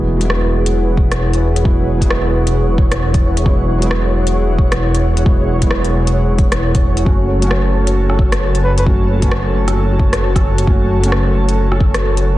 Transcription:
0.00 7.05 E1 medium
0.00 0.15 F#3 medium
0.00 0.17 G#3 medium
0.00 0.18 B3 medium
0.00 0.18 E4 medium
0.00 7.02 E4 medium
0.00 7.02 G#4 medium
0.00 3.42 B4 medium
0.00 12.37 C#5 medium
0.00 7.02 F#5 medium
0.17 1.61 F#3 medium
0.17 1.63 G#3 medium
0.17 closed hi-hat medium
0.22 1.64 B3 medium
0.22 1.65 E4 loud
0.30 cross-stick loud
0.66 closed hi-hat medium
0.97 kick medium
1.12 cross-stick loud
1.12 closed hi-hat medium
1.33 closed hi-hat soft
1.56 closed hi-hat medium
1.63 1.97 F#3 medium
1.63 1.98 G#3 medium
1.63 1.99 B3 medium
1.63 1.99 E4 medium
1.63 kick loud
1.98 3.42 F#3 medium
1.98 3.43 G#3 medium
1.98 kick medium
1.98 closed hi-hat medium
2.03 3.45 B3 medium
2.03 3.46 E4 loud
2.10 cross-stick loud
2.47 closed hi-hat medium
2.78 kick loud
2.92 cross-stick loud
2.92 closed hi-hat medium
3.14 kick loud
3.14 closed hi-hat soft
3.37 closed hi-hat medium
3.44 3.77 F#3 medium
3.44 3.78 G#3 medium
3.44 3.79 B3 medium
3.44 3.80 E4 medium
3.44 7.03 C#5 medium
3.44 kick loud
3.78 5.22 F#3 medium
3.78 5.24 G#3 medium
3.78 closed hi-hat medium
3.83 5.25 B3 medium
3.83 5.26 E4 loud
3.91 cross-stick loud
4.27 closed hi-hat medium
4.58 kick loud
4.72 cross-stick loud
4.72 closed hi-hat medium
4.95 closed hi-hat soft
5.17 closed hi-hat medium
5.24 5.57 F#3 medium
5.24 5.59 G#3 medium
5.24 5.59 B3 medium
5.24 kick loud
5.28 5.60 E4 medium
5.59 7.02 F#3 medium
5.59 7.04 G#3 medium
5.59 kick medium
5.59 closed hi-hat medium
5.64 7.05 B3 medium
5.64 7.07 E4 loud
5.71 cross-stick loud
5.84 closed hi-hat soft
6.07 closed hi-hat medium
6.38 kick loud
6.38 closed hi-hat soft
6.52 cross-stick loud
6.52 closed hi-hat medium
6.75 kick loud
6.75 closed hi-hat soft
6.97 closed hi-hat medium
7.04 12.37 F#1 medium
7.04 7.37 F#3 medium
7.04 7.39 A3 medium
7.04 7.40 C#4 medium
7.04 12.37 F#4 medium
7.04 12.37 A4 medium
7.04 12.37 C#5 medium
7.04 12.37 A5 medium
7.04 kick loud
7.08 7.40 F#4 medium
7.39 8.83 F#3 medium
7.39 8.84 A3 medium
7.39 closed hi-hat soft
7.44 8.86 C#4 medium
7.44 8.87 F#4 loud
7.51 cross-stick loud
7.87 closed hi-hat medium
8.10 cross-stick soft
8.19 kick medium
8.32 cross-stick loud
8.32 closed hi-hat medium
8.55 closed hi-hat soft
8.64 8.73 B4 medium
8.78 8.84 B4 medium
8.78 closed hi-hat soft
8.85 9.17 F#3 medium
8.85 9.20 A3 medium
8.85 9.20 C#4 medium
8.85 9.21 F#4 medium
8.85 kick loud
9.19 10.63 F#3 medium
9.19 10.65 A3 medium
9.19 closed hi-hat soft
9.23 10.66 C#4 medium
9.23 kick medium
9.27 10.67 F#4 loud
9.31 cross-stick loud
9.68 cross-stick medium
9.68 closed hi-hat soft
9.99 kick medium
10.13 cross-stick loud
10.13 closed hi-hat medium
10.36 kick medium
10.36 cross-stick medium
10.36 closed hi-hat soft
10.58 closed hi-hat medium
10.66 10.98 F#3 medium
10.66 11.01 A3 medium
10.66 11.01 C#4 medium
10.66 kick loud
10.70 11.02 F#4 medium
11.00 12.37 F#3 loud
11.00 12.37 A3 medium
11.00 closed hi-hat medium
11.05 12.37 C#4 medium
11.05 12.37 F#4 loud
11.12 cross-stick loud
11.49 closed hi-hat medium
11.72 cross-stick medium
11.80 kick medium
11.94 cross-stick loud
11.94 closed hi-hat medium
12.17 closed hi-hat soft

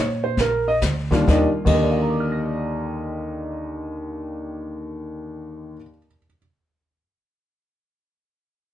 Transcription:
0.00 0.36 A#2 medium
0.00 0.23 C#5 medium
0.24 0.38 C5 medium
0.37 0.81 A#1 medium
0.37 0.67 A#4 medium
0.37 brush sweep medium
0.37 kick soft
0.37 snare soft
0.68 0.77 D#5 medium
0.81 1.27 D2 medium
0.81 kick soft
0.81 snare medium
0.81 hi-hat pedal medium
1.11 1.26 D#2 medium
1.11 1.72 G3 soft
1.11 1.71 A#3 soft
1.11 1.28 D4 soft
1.11 1.72 F4 medium
1.11 kick soft
1.11 snare soft
1.27 1.45 D#2 medium
1.27 1.46 D#2 medium
1.27 1.46 D#3 medium
1.27 1.47 D4 medium
1.27 1.48 G4 medium
1.27 1.45 D#5 medium
1.27 kick soft
1.27 snare medium
1.65 5.75 D#2 medium
1.65 5.72 D#2 medium
1.65 5.77 D3 medium
1.65 5.76 D#3 medium
1.65 5.78 G4 medium
1.65 5.73 D#5 medium
1.65 kick soft
1.65 crash medium
1.75 5.81 A#4 soft
1.83 5.89 D5 soft
1.91 5.97 F5 soft
2.00 6.06 A#5 soft
2.10 6.16 D6 soft
2.20 6.26 F6 soft
2.32 6.38 A#6 soft

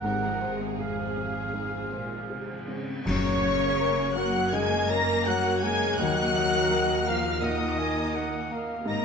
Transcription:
0.00 2.86 G#1 medium
0.00 0.72 G#2 medium
0.00 3.09 G#2 medium
0.00 2.69 C3 medium
0.00 0.40 C4 medium
0.00 0.60 G#4 medium
0.00 2.69 C5 medium
0.00 0.52 F#5 medium
0.00 0.78 F#5 medium
0.00 1.16 G#5 medium
0.04 1.51 G#2 medium
0.04 0.22 C3 medium
0.04 2.82 G#4 medium
0.04 0.79 A#4 medium
0.23 0.42 F3 medium
0.23 2.67 G#3 soft
0.41 0.61 G#3 medium
0.41 2.48 C4 medium
0.41 1.02 C5 medium
0.61 0.80 C4 medium
0.61 0.98 G#4 soft
0.79 1.89 F2 medium
0.79 0.99 G#3 medium
0.79 1.40 G#4 soft
0.79 2.69 G#4 medium
0.79 2.65 G#4 medium
0.79 2.10 C5 medium
0.79 2.68 F5 medium
0.79 2.64 F5 medium
0.99 1.18 F3 medium
0.99 2.29 G#4 medium
1.16 1.37 C3 medium
1.16 1.77 C4 soft
1.16 1.54 G#5 medium
1.37 1.56 F3 medium
1.37 1.73 C6 medium
1.54 3.01 G#2 soft
1.54 1.73 G#3 medium
1.54 1.92 G#5 medium
1.74 1.94 C4 medium
1.74 3.09 C6 medium
1.92 2.31 A#2 medium
1.92 2.12 G#3 medium
1.92 2.53 C5 medium
1.92 3.09 G#5 medium
2.11 2.31 F3 medium
2.11 3.09 C5 medium
2.30 2.69 C3 medium
2.30 2.50 C3 medium
2.30 2.91 G#4 medium
2.30 3.09 G#4 medium
2.49 2.69 F3 medium
2.49 2.86 C4 soft
2.67 3.05 C#3 medium
2.67 3.09 G#3 soft
2.67 2.88 G#3 medium
2.67 3.06 C4 soft
2.87 3.09 C4 soft
2.87 3.07 C4 medium
3.05 5.94 F#2 medium
3.05 4.13 F#2 loud
3.05 6.01 F#2 medium
3.05 4.49 F#2 medium
3.05 4.13 C#3 loud
3.05 8.84 A#3 medium
3.05 4.13 C#4 loud
3.05 8.84 A#4 medium
3.05 4.13 C#5 loud
3.05 4.18 C#5 loud
3.05 4.13 C#5 loud
3.05 4.13 C#6 loud
3.05 concert bass drum medium
3.05 crash medium
3.25 4.71 A#3 medium
3.42 4.02 C#5 medium
3.61 5.08 A#4 medium
3.80 4.39 A#4 medium
3.80 4.16 A#5 medium
3.99 5.44 C#6 medium
4.16 4.53 F#3 medium
4.16 4.75 A#3 medium
4.16 4.53 F#4 medium
4.16 4.56 F#5 medium
4.16 4.53 F#5 medium
4.16 4.54 F#5 loud
4.16 5.25 A#5 medium
4.16 4.54 F#6 loud
4.35 4.89 C#5 medium
4.53 5.11 C#3 medium
4.53 6.02 C#3 medium
4.53 4.89 G#3 medium
4.53 4.90 G#4 loud
4.53 5.28 D#5 loud
4.53 4.90 G#5 loud
4.53 4.90 G#5 medium
4.53 4.91 G#5 loud
4.53 4.90 G#6 loud
4.72 6.17 A#3 medium
4.89 5.26 A#3 medium
4.89 5.26 A#4 loud
4.89 5.47 C#5 medium
4.89 5.81 C#5 medium
4.89 5.27 A#5 medium
4.89 5.26 A#5 medium
4.89 5.26 A#5 loud
4.89 5.26 A#6 loud
5.26 5.62 F#3 medium
5.26 5.62 F#4 medium
5.26 5.84 A#4 medium
5.26 5.99 C#5 medium
5.26 5.65 F#5 loud
5.26 5.62 F#5 loud
5.26 5.62 F#5 medium
5.26 5.62 A#5 medium
5.26 5.62 F#6 loud
5.45 6.02 C#6 medium
5.63 5.98 G#3 medium
5.63 5.99 A#3 medium
5.63 5.99 G#4 medium
5.63 5.97 G#5 medium
5.63 5.98 G#5 medium
5.63 5.99 G#5 loud
5.63 6.70 A#5 medium
5.63 5.98 G#6 loud
5.82 6.02 C#5 medium
5.98 8.87 D#2 medium
5.98 7.39 D#2 medium
5.98 8.91 D#3 medium
5.98 7.07 F#3 loud
5.98 7.04 F#4 loud
5.98 6.70 D#5 medium
5.98 7.08 F#5 medium
5.98 7.07 F#5 loud
5.98 7.05 F#5 loud
5.98 7.07 F#6 loud
6.18 7.60 A#3 medium
6.36 7.24 D#5 medium
6.36 6.93 D#5 medium
6.54 7.96 A#4 medium
6.71 7.28 A#4 medium
6.71 7.11 D#5 medium
6.71 7.06 A#5 medium
6.90 8.33 D#6 medium
7.07 7.43 F3 medium
7.07 7.64 A#3 medium
7.07 7.43 F4 medium
7.07 7.44 F5 medium
7.07 7.43 F5 medium
7.07 7.44 F5 medium
7.07 8.14 A#5 medium
7.07 7.43 F6 loud
7.25 7.78 D#5 medium
7.42 8.00 A#2 medium
7.42 8.51 D#3 medium
7.42 9.04 D#4 medium
7.42 8.52 D#4 medium
7.42 8.51 D#5 medium
7.42 8.52 D#5 medium
7.42 7.80 F#5 medium
7.42 8.51 D#6 loud
7.61 9.04 A#3 medium
7.79 8.37 D#5 medium
7.79 8.17 G#5 medium
7.97 9.04 A#4 medium
8.14 8.72 A#4 medium
8.14 8.54 F#5 medium
8.14 8.50 A#5 medium
8.34 9.04 D#6 medium
8.50 8.87 A#3 medium
8.50 8.89 F5 medium
8.50 9.04 A#5 medium
8.70 9.04 D#5 medium
8.86 9.04 G#1 medium
8.86 9.04 G#2 medium
8.86 9.04 C3 medium
8.86 9.04 A#3 medium
8.86 9.04 A#4 loud
8.86 9.04 A#4 medium
8.86 9.04 D#5 medium
8.86 9.04 A#5 loud
8.86 9.04 A#6 loud

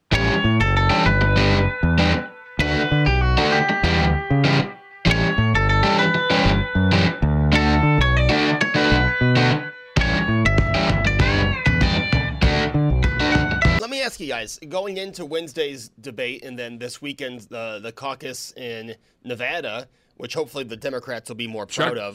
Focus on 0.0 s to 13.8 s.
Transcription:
0.12 0.27 A1 medium
0.12 0.33 E3 medium
0.12 0.33 G3 medium
0.12 0.33 C#4 medium
0.12 0.33 G4 medium
0.12 0.60 C#5 medium
0.44 0.59 A2 medium
0.60 0.89 F#1 medium
0.60 0.75 A4 medium
0.77 1.05 A4 medium
0.90 1.06 E3 medium
0.90 1.06 G3 medium
0.90 1.06 C#4 medium
0.90 1.05 G4 medium
1.06 1.51 G1 medium
1.06 2.25 B4 medium
1.21 muted overdriven electric guitar stroke soft
1.36 1.56 G3 medium
1.36 1.57 B3 medium
1.36 1.57 D4 medium
1.36 1.57 G4 medium
1.51 1.66 F#1 medium
1.83 2.12 E2 medium
1.98 2.13 G3 medium
1.98 2.13 B3 medium
1.98 2.13 D4 medium
1.98 2.13 G4 medium
2.14 muted overdriven electric guitar stroke soft
2.59 2.74 D2 medium
2.59 2.80 D3 medium
2.59 2.80 A3 medium
2.59 2.80 D4 medium
2.59 2.81 F#4 medium
2.59 3.03 B4 medium
2.91 3.05 D3 medium
3.06 3.35 B1 medium
3.06 3.21 G4 medium
3.21 3.52 F#4 medium
3.37 3.57 D3 medium
3.37 3.57 A3 medium
3.37 3.57 D4 medium
3.37 3.57 F#4 medium
3.52 4.71 G4 medium
3.69 muted overdriven electric guitar stroke soft
3.83 4.00 E2 medium
3.83 4.03 E3 medium
3.83 4.03 G3 medium
3.83 4.03 B3 medium
3.83 4.04 G4 medium
4.00 4.14 D2 medium
4.30 4.59 C#3 medium
4.44 4.59 E3 medium
4.44 4.59 G3 medium
4.44 4.58 B3 medium
4.44 4.59 G4 medium
4.60 muted overdriven electric guitar stroke soft
5.05 5.21 A1 medium
5.05 5.26 E3 medium
5.05 5.26 G3 medium
5.05 5.26 C#4 medium
5.05 5.26 G4 medium
5.11 5.55 C#5 loud
5.38 5.52 A2 medium
5.53 5.82 G1 medium
5.53 5.68 A4 medium
5.69 5.98 A4 medium
5.83 6.04 E3 medium
5.83 6.03 G3 medium
5.83 6.04 C#4 medium
5.83 6.03 G4 medium
5.99 7.18 B4 medium
6.14 muted overdriven electric guitar stroke soft
6.30 6.50 E3 medium
6.30 6.50 G3 medium
6.30 6.50 C#4 medium
6.30 6.50 G4 medium
6.45 6.59 G1 medium
6.75 7.04 F#2 medium
6.92 7.07 E3 medium
6.92 7.06 G3 medium
6.92 7.06 C#4 medium
6.92 7.05 G4 medium
7.06 muted overdriven electric guitar stroke soft
7.22 7.80 D2 medium
7.52 7.72 D3 medium
7.52 7.72 A3 medium
7.52 7.73 D4 medium
7.52 7.73 F#4 medium
7.52 8.01 A4 medium
7.83 7.97 D3 medium
7.98 8.27 B1 medium
7.98 8.17 C#5 medium
8.17 8.61 D5 medium
8.29 8.50 D3 medium
8.29 8.50 A3 medium
8.29 8.49 D4 medium
8.29 8.49 F#4 medium
8.61 8.76 C#5 medium
8.61 muted overdriven electric guitar stroke soft
8.74 8.95 D3 medium
8.74 8.95 A3 medium
8.74 8.95 D4 medium
8.74 8.95 F#4 medium
8.74 9.67 B4 medium
8.91 9.05 B1 medium
9.21 9.50 B2 medium
9.36 9.51 D3 medium
9.36 9.51 A3 medium
9.36 9.51 D4 medium
9.36 9.51 F#4 medium
9.52 muted overdriven electric guitar stroke soft
9.97 10.12 A1 medium
9.97 10.17 E3 medium
9.97 10.17 G3 medium
9.97 10.17 C#4 medium
9.97 10.18 G4 medium
9.97 kick loud
9.97 floor tom medium
10.01 10.45 C#5 medium
10.28 10.43 A2 medium
10.45 10.73 G1 medium
10.45 11.06 E5 medium
10.58 kick loud
10.58 floor tom medium
10.58 mid tom medium
10.74 10.90 E3 medium
10.74 10.90 G3 medium
10.74 10.90 C#4 medium
10.74 10.90 G4 medium
10.89 11.35 G1 medium
10.89 floor tom medium
10.89 mid tom medium
11.05 11.20 D5 medium
11.05 muted overdriven electric guitar stroke soft
11.19 11.40 G3 medium
11.19 11.40 B3 medium
11.19 11.40 D4 medium
11.19 11.41 G4 medium
11.19 11.65 C#5 medium
11.19 kick loud
11.19 floor tom medium
11.35 11.50 F#1 medium
11.66 11.95 E2 medium
11.66 11.82 B4 medium
11.66 floor tom medium
11.81 11.96 G3 medium
11.81 11.96 B3 medium
11.81 11.96 D4 medium
11.81 11.95 G4 medium
11.81 12.28 D5 medium
11.81 kick loud
11.81 mid tom medium
11.96 muted overdriven electric guitar stroke soft
12.13 floor tom medium
12.42 12.57 D2 medium
12.42 12.62 D3 medium
12.42 12.62 A3 medium
12.42 12.63 D4 medium
12.42 12.63 F#4 medium
12.42 kick loud
12.42 floor tom medium
12.74 12.88 D3 medium
12.90 13.18 B1 medium
13.04 13.32 B4 medium
13.04 kick loud
13.04 floor tom medium
13.04 mid tom medium
13.20 13.40 D3 medium
13.20 13.40 A3 medium
13.20 13.40 D4 medium
13.20 13.39 F#4 medium
13.32 13.61 F#5 medium
13.32 floor tom medium
13.32 mid tom medium
13.51 muted overdriven electric guitar stroke soft
13.62 13.79 E2 medium
13.62 13.79 E3 medium
13.62 13.79 G3 medium
13.62 13.79 E5 medium
13.62 kick loud
13.62 floor tom medium
13.66 13.79 B3 medium
13.66 13.79 E4 loud

